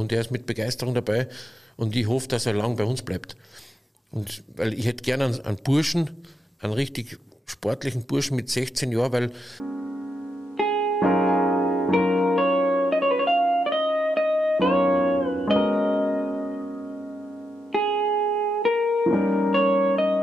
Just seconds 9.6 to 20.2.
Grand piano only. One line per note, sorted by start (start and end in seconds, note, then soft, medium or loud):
9.60 10.97 G#3 medium
9.60 10.98 B3 medium
9.60 10.99 C#4 medium
9.60 11.00 F#4 medium
9.60 11.01 A#4 medium
11.02 11.87 F#3 medium
11.02 11.89 C#4 medium
11.02 11.91 D#4 medium
11.02 11.93 F4 medium
11.02 11.94 A#4 medium
11.02 11.26 D#5 medium
11.27 11.88 G#5 medium
11.89 14.55 F#3 medium
11.89 14.56 C#4 medium
11.93 14.57 D#4 soft
11.93 14.58 F4 medium
11.97 14.59 A#4 medium
14.59 15.49 F#3 soft
14.59 15.50 C#4 soft
14.59 15.51 D#4 soft
14.59 15.51 F4 soft
14.64 15.52 A#4 soft
15.47 19.03 G#3 medium
15.47 19.04 B3 medium
15.52 19.05 C#4 medium
15.52 19.06 F#4 medium
15.56 19.07 A#4 medium
19.06 19.14 F3 soft
19.06 20.22 A#3 medium
19.10 20.22 G3 medium
19.10 20.22 C#4 medium
19.10 20.22 D#4 medium
19.14 20.22 A#4 medium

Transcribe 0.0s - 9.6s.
Und er ist mit Begeisterung dabei und ich hoffe, dass er lang bei uns bleibt. Und weil ich hätte gerne einen, Burschen, einen richtig sportlichen Burschen mit 16 Jahren, weil